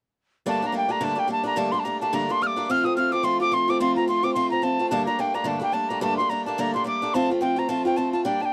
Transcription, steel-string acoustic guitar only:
0.46 G2 D3 G3 A3 A#3 D4
0.62 G3 A3 A#3 D4
0.72 G3 A3 A#3 D4
0.88 G3 A3 A#3 D4
1.01 G2 D3 G3 A3 A#3 D4
1.15 G3 A3 A#3 D4
1.28 G3 A3 A#3 D4
1.43 G3 A3 A#3 D4
1.56 G2 D3 G3 A3 A#3 D4
1.72 G3 A3 A#3 D4
1.85 G3 A3 A#3 D4
2.01 G3 A3 A#3 D4
2.13 G2 D3 G3 A3 A#3 D4
2.29 G3 A3 A#3 D4
2.42 G3 A3 A#3 D4
2.56 G3 A3 A#3 D4
2.69 F3 A3 C4 F4
2.83 A3 C4 F4
2.97 F3 A3 C4 F4
3.12 A3 C4 F4
3.23 F3 A3 C4 F4
3.40 A3 C4 F4
3.52 F3 A3 C4 F4
3.68 A3 C4 F4
3.80 F3 A3 C4 F4
3.96 A3 C4 F4
4.08 F3 A3 C4 F4
4.23 A3 C4 F4
4.35 F3 A3 C4 F4
4.50 A3 C4 F4
4.62 F3 A3 C4 F4
4.79 A3 C4 F4
4.91 G2 D3 G3 A3 A#3 D4
5.07 G3 A3 A#3 D4
5.19 G3 A3 A#3 D4
5.34 G3 A3 A#3 D4
5.44 G2 D3 G3 A3 A#3 D4
5.60 G3 A3 A#3 D4
5.72 G3 A3 A#3 D4
5.90 G3 A3 A#3 D4
6.01 G2 D3 G3 A3 A#3 D4
6.19 G3 A3 A#3 D4
6.30 G3 A3 A#3 D4
6.46 G3 A3 A#3 D4
6.58 G2 D3 G3 A3 A#3 D4
6.74 G3 A3 A#3 D4
6.84 G3 A3 A#3 D4
7.02 G3 A3 A#3 D4
7.14 F3 A3 C4 F4
7.30 A3 C4 F4
7.41 F3 A3 C4 F4
7.56 A3 C4 F4
7.69 F3 A3 C4 F4
7.85 A3 C4 F4
7.96 F3 A3 C4 F4
8.13 A3 C4 F4
8.25 G3 A#3 D4 G4
8.40 A#3 D4 G4

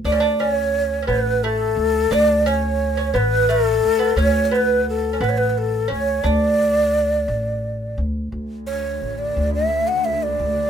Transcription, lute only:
0.05 D4
0.12 C#4
0.20 D4
0.40 C#4
1.02 C#4
1.07 B3
1.44 A3
2.11 D4
2.46 C#4
2.97 C#4
3.14 B3
3.49 A3
3.99 B3
4.17 C#4
4.51 B3
5.13 C#4
5.21 B3
5.88 C#4
6.24 D4

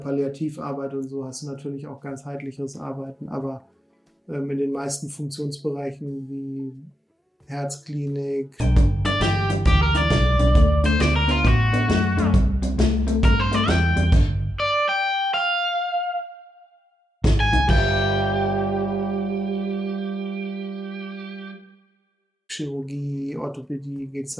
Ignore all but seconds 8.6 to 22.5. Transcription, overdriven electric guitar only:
8.62 G5
9.06 D5
9.22 G4
9.67 G4
9.83 A#4
9.97 D5
10.86 C5
11.01 D5
11.16 A#4
11.31 F4
11.47 F#4
13.25 A#4
13.40 C5
13.54 D5
13.70 G5
14.60 D5
14.89 G5
15.34 F5
17.40 G#5
17.70 G5

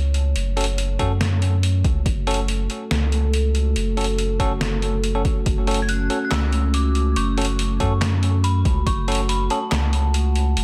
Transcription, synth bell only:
5.82 G#6
5.89 F#6
6.25 F#6
6.32 E6
6.74 D6
7.17 C#6
8.44 B5
8.86 C#6
9.29 B5
9.51 A5

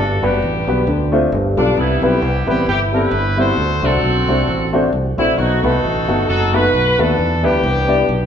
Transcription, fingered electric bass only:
Already playing: G1
0.22 F#1
0.42 A1
0.67 B1
0.87 D2
1.32 G1
1.57 B1
1.77 C2
2.02 B1
2.22 C2
2.47 A1
2.67 G1
3.11 G1
3.57 D2
3.82 C2
4.02 B1
4.27 C2
4.47 A1
4.93 C2
5.18 A#1
5.38 B1
5.64 C2
5.83 A1
6.09 G1
6.29 F#1
6.73 B1
6.98 D#2
7.18 E2
7.44 D2
7.63 C2
8.09 B1

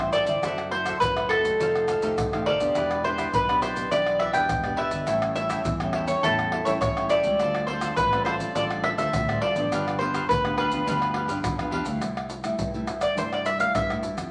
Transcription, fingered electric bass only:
0.27 G1
0.42 F#1
1.01 F#1
1.60 F1
2.02 F1
2.18 B1
2.33 A1
2.47 G1
2.60 F1
2.76 E1
3.34 B1
3.92 B1
4.34 E1
4.50 E1
4.92 G1
5.08 A1
5.65 E2
6.23 E2
6.66 A1
6.81 A1
7.24 C#2
7.39 D2
7.98 A1
8.55 A1
8.98 D2
9.13 D2
9.56 A1
9.71 G1
10.29 D2
10.87 D2
11.29 G1
11.44 G1
11.60 F2
11.73 E2
11.87 D2
12.02 C2
12.59 C2
13.17 G2
13.75 G2
14.17 F2

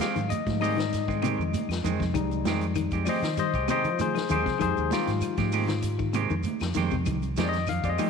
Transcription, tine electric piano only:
0.01 F5
0.30 D#5
0.60 G3 G#3 D#4 D#5
2.15 G3 G#3 D#4
3.05 C5 D5
3.09 D#5
3.39 C5 D#5
3.70 C5 D#5
4.01 G#4 C5
4.31 G#4 C5
4.60 G#3 D#4 G4 G#4 C5
4.93 F4
7.44 D5
7.49 D#5
7.69 F5
7.85 D5
7.89 D#5
7.98 G3 G#3 D#4

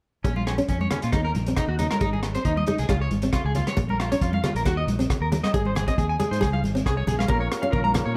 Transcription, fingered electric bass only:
0.24 A#1
0.69 F2
1.04 A#2
1.13 D#2
1.35 A#1
1.68 D#2
2.01 G#1
2.45 D#2
2.79 C2
2.89 C#2
3.11 G#1
3.45 C#2
3.77 A#1
4.21 F2
4.55 A#1
4.66 D#2
4.87 A#1
5.20 D#2
5.54 G#1
5.98 D#2
6.31 G#2
6.42 C#2
6.63 G#1
6.86 C2
7.07 A#1
7.29 A#1
7.73 A#1
8.06 A#2

